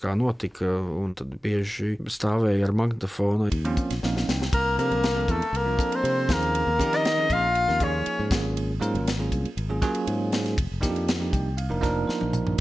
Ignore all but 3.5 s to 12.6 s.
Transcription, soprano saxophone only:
4.54 4.77 A#4 medium
4.79 5.33 A#4 medium
5.31 5.58 A4 medium
5.57 5.97 A#4 medium
5.96 6.34 C5 medium
6.33 6.97 A#4 medium
6.96 7.34 D#5 medium
7.33 7.85 F5 loud
7.83 8.32 C#5 medium

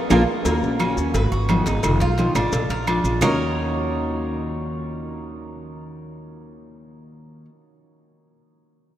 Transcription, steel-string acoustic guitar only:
0.10 0.21 A#3 loud
0.10 0.21 D4 loud
0.10 0.21 F4 loud
0.44 0.61 D#3 medium
0.44 0.61 A#3 medium
0.44 0.61 C#4 medium
0.44 0.60 F#4 medium
0.62 0.78 A#3 soft
0.62 0.79 C#4 soft
0.62 0.79 F#4 medium
0.79 0.96 D#3 medium
0.79 0.96 A#3 medium
0.79 0.96 C#4 medium
0.79 0.95 F#4 medium
0.96 1.14 A#3 soft
0.96 1.14 C#4 soft
0.96 1.13 F#4 medium
1.14 muted steel-string acoustic guitar stroke medium
1.48 1.65 D#3 medium
1.48 1.66 F#3 medium
1.48 1.66 B3 medium
1.48 1.66 D#4 medium
1.48 1.65 G#4 medium
1.66 1.83 B3 soft
1.66 1.83 D#4 medium
1.66 1.83 G#4 medium
1.83 2.00 B2 medium
1.83 2.00 D#3 medium
1.83 2.00 G#3 medium
1.83 2.00 D#4 medium
1.83 2.00 F4 medium
2.01 2.18 G#3 soft
2.01 2.18 D#4 soft
2.01 2.17 F4 medium
2.18 2.35 B2 medium
2.18 2.35 D#3 medium
2.18 2.35 G#3 medium
2.18 2.35 D#4 medium
2.18 2.34 F4 medium
2.36 2.52 G#3 soft
2.36 2.53 D#4 soft
2.36 2.52 F4 medium
2.52 muted steel-string acoustic guitar stroke medium
2.87 3.04 F3 medium
2.87 3.04 G#3 medium
2.87 3.04 D4 medium
2.87 3.03 F4 medium
3.04 3.21 G#3 soft
3.04 3.22 D4 soft
3.04 3.21 F4 medium
3.21 7.48 D#3 medium
3.21 7.49 A#3 medium
3.21 7.49 C#4 medium
3.21 7.50 F#4 medium

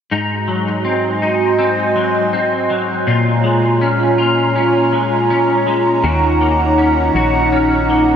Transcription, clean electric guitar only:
0.11 3.06 G#2 medium
0.11 1.21 D#4 medium
0.48 1.95 F#3 medium
0.85 1.57 C4 soft
1.22 3.07 D#4 medium
1.59 2.32 C4 medium
1.96 2.69 F#3 soft
2.33 3.15 C4 soft
2.70 3.15 F#3 soft
3.07 6.03 A#2 medium
3.07 4.17 F4 medium
3.44 4.91 G#3 medium
3.81 4.55 C#4 soft
4.18 6.04 F4 medium
4.56 5.30 C#4 medium
4.92 5.66 G#3 soft
5.30 6.78 C#4 medium
5.67 6.11 G#3 soft
6.04 8.16 D#3 medium
6.04 7.15 F#4 medium
6.41 7.88 A#3 medium
6.78 7.52 C#4 medium
7.16 8.16 F#4 medium
7.52 8.16 C#4 medium
7.90 8.16 A#3 soft

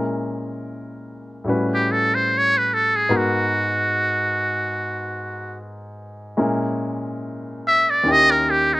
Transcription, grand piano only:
0.00 1.46 A#2 soft
0.00 1.47 G#3 soft
0.00 1.46 C#4 soft
0.00 1.48 E4 soft
0.00 1.49 A#4 medium
1.44 3.09 A2 medium
1.44 3.10 G3 soft
1.44 3.11 C#4 medium
1.44 3.09 F#4 soft
1.49 3.12 B4 medium
3.09 6.37 G#2 medium
3.09 6.35 G#3 medium
3.09 6.37 B3 medium
3.09 6.38 F#4 medium
3.09 6.37 A#4 medium
6.37 8.02 A#2 medium
6.37 8.02 G#3 medium
6.37 8.02 C#4 soft
6.37 8.02 E4 soft
6.37 8.03 A#4 medium
8.03 8.79 D#2 medium
8.03 8.79 D#3 soft
8.03 8.79 C#4 soft
8.03 8.79 E4 soft
8.08 8.79 G4 medium

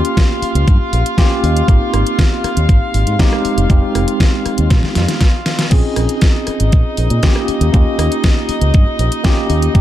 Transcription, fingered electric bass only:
0.42 muted fingered electric bass stroke soft
0.55 0.64 C#2 medium
0.68 0.76 G2 medium
0.81 muted fingered electric bass stroke soft
0.93 1.02 A#1 medium
1.43 1.61 D#2 medium
1.68 1.77 G#1 medium
1.94 2.02 G#1 medium
2.44 muted fingered electric bass stroke soft
2.57 2.65 D#2 medium
2.69 2.78 G#1 medium
2.94 3.03 G#1 medium
3.07 3.16 G#2 medium
3.45 muted fingered electric bass stroke soft
3.58 3.66 F1 medium
3.70 3.79 F1 medium
3.95 4.04 F1 medium
4.46 muted fingered electric bass stroke soft
4.58 4.67 D#2 medium
4.71 4.80 A#1 medium
4.96 5.05 F2 medium
5.72 5.81 A#1 medium
5.97 6.06 A#1 medium
6.47 muted fingered electric bass stroke soft
6.60 6.69 G#1 medium
6.73 6.81 A#1 medium
6.98 7.07 A#1 medium
7.10 7.19 A#2 medium
7.48 muted fingered electric bass stroke soft
7.61 7.69 D#2 medium
7.74 7.82 D#2 loud
7.98 8.07 D#2 medium
8.49 muted fingered electric bass stroke soft
8.61 8.70 C#2 medium
8.74 8.83 G2 medium
8.87 muted fingered electric bass stroke soft
8.99 9.08 A#1 medium
9.50 9.67 D#2 medium
9.75 9.80 G#1 loud

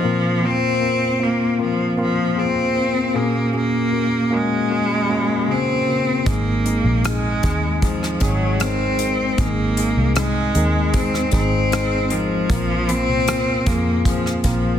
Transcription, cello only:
0.00 0.46 F3 medium
0.45 1.25 C4 loud
1.23 1.61 A#3 medium
1.62 1.97 F3 medium
2.01 2.41 F3 medium
2.39 3.18 C4 medium
3.16 3.54 A#3 medium
3.55 4.35 A#3 medium
4.34 5.52 G#3 medium
5.51 6.29 C4 medium
6.27 7.08 A#3 medium
7.07 7.83 G#3 medium
7.84 8.24 F3 medium
8.22 8.63 F#3 medium
8.61 9.41 C4 medium
9.40 10.17 A#3 medium
10.18 10.97 G#3 medium
10.95 11.34 C4 medium
11.35 12.14 C4 medium
12.12 12.91 F3 medium
12.89 13.70 C4 loud
13.68 14.06 A#3 medium
14.07 14.43 F3 medium
14.46 14.79 F3 medium

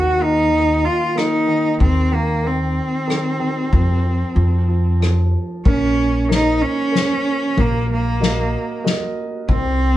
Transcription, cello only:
0.00 0.24 F#4 medium
0.22 0.87 D#4 loud
0.85 1.19 F4 medium
1.18 1.81 D#4 medium
1.82 2.16 C4 medium
2.14 2.48 A#3 medium
2.47 5.02 C4 medium
5.66 6.26 C#4 medium
6.32 6.63 D#4 medium
6.62 7.62 C#4 medium
7.60 7.91 A#3 medium
7.93 8.83 A#3 medium
9.51 9.96 C4 medium

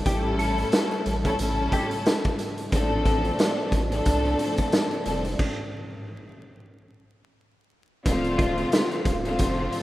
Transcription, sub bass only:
0.06 0.64 A1 loud
1.06 1.35 A1 loud
1.39 1.68 A1 loud
2.73 3.31 A1 loud
3.72 4.01 A1 medium
4.06 4.35 C2 loud
5.06 5.35 F1 loud
8.06 8.64 D1 loud
9.05 9.41 D1 medium
9.40 9.69 F1 loud

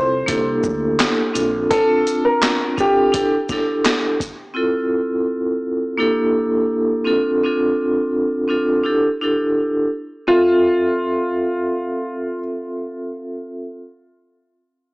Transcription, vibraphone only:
0.00 0.27 C4 loud
0.00 0.26 E4 medium
0.00 0.28 F4 medium
0.00 0.28 A4 loud
0.26 1.34 A#3 loud
0.26 1.33 D4 medium
0.26 1.35 E4 medium
0.26 1.35 G4 medium
0.26 1.35 A4 loud
1.33 1.67 C4 loud
1.33 1.68 D4 medium
1.33 1.68 F4 medium
1.33 1.69 A4 loud
1.72 2.71 C4 medium
1.72 2.72 D4 medium
1.72 2.72 F4 medium
2.76 3.13 C4 medium
2.76 3.11 D4 medium
2.76 3.14 F4 medium
2.76 3.13 A4 loud
3.12 3.35 D4 loud
3.12 3.35 E4 medium
3.12 3.36 G4 loud
3.12 3.36 A4 loud
3.50 4.16 D4 loud
3.50 4.17 E4 medium
3.50 4.17 G4 medium
3.50 4.17 A4 loud
4.54 5.98 C4 loud
4.54 5.98 E4 medium
4.54 5.99 F4 medium
4.54 5.99 A4 loud
5.98 7.06 A#3 loud
5.98 7.04 D4 medium
5.98 7.06 E4 medium
5.98 7.07 G4 medium
5.98 7.06 A4 loud
7.04 7.39 C4 loud
7.04 7.39 D4 medium
7.04 7.40 F4 medium
7.04 7.40 A4 loud
7.43 8.43 C4 loud
7.43 8.43 D4 medium
7.43 8.43 F4 medium
7.43 8.44 A4 loud
8.48 8.84 C4 medium
8.48 8.82 D4 medium
8.48 8.85 F4 medium
8.48 8.85 A4 loud
8.83 9.06 D4 loud
8.83 9.07 E4 medium
8.83 9.07 G4 medium
8.83 9.08 A4 loud
9.21 9.87 D4 loud
9.21 9.88 E4 medium
9.21 9.88 G4 medium
9.21 9.89 A4 loud
10.27 13.74 C4 medium
10.27 13.75 F4 medium
10.27 13.75 A4 medium
10.27 13.75 E5 medium

